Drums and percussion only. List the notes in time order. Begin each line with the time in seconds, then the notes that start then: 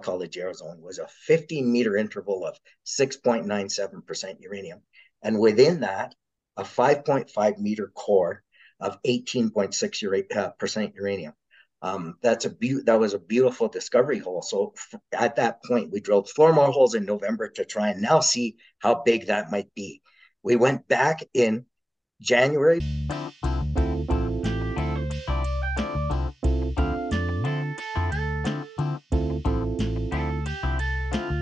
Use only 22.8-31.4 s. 23.11 ride
23.44 ride
23.77 kick, ride
24.11 kick, ride
24.44 snare, ride
24.78 ride
25.11 ride
25.44 ride
25.77 snare, ride
26.11 ride
26.44 kick, ride
26.78 kick, ride
27.11 snare, ride
27.45 ride
27.78 ride
28.12 ride
28.45 snare, ride
28.79 ride
29.12 kick, ride
29.46 kick, ride
29.79 snare, ride
30.12 ride
30.46 ride
30.79 ride
31.13 snare, ride